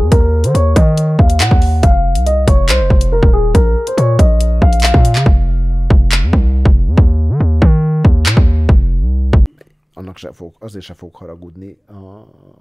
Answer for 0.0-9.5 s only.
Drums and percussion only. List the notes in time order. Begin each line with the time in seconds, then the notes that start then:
0.12 kick, closed hi-hat
0.44 closed hi-hat
0.55 closed hi-hat
0.76 kick, closed hi-hat
0.98 closed hi-hat
1.19 kick
1.30 closed hi-hat
1.40 clap, closed hi-hat
1.51 kick
1.62 open hi-hat
1.83 kick, closed hi-hat
2.15 closed hi-hat
2.26 closed hi-hat
2.48 kick, closed hi-hat
2.69 clap, closed hi-hat
2.90 kick
3.01 closed hi-hat
3.23 kick
3.55 kick, closed hi-hat
3.87 closed hi-hat
3.98 closed hi-hat
4.19 kick, closed hi-hat
4.41 closed hi-hat
4.62 kick
4.73 closed hi-hat
4.80 clap, closed hi-hat
4.87 closed hi-hat
4.94 kick
5.05 closed hi-hat
5.15 clap
5.26 kick
5.90 kick
6.12 clap
6.33 kick
6.65 kick
6.98 kick
7.62 kick
8.05 kick
8.26 clap
8.37 kick
8.69 kick
9.33 kick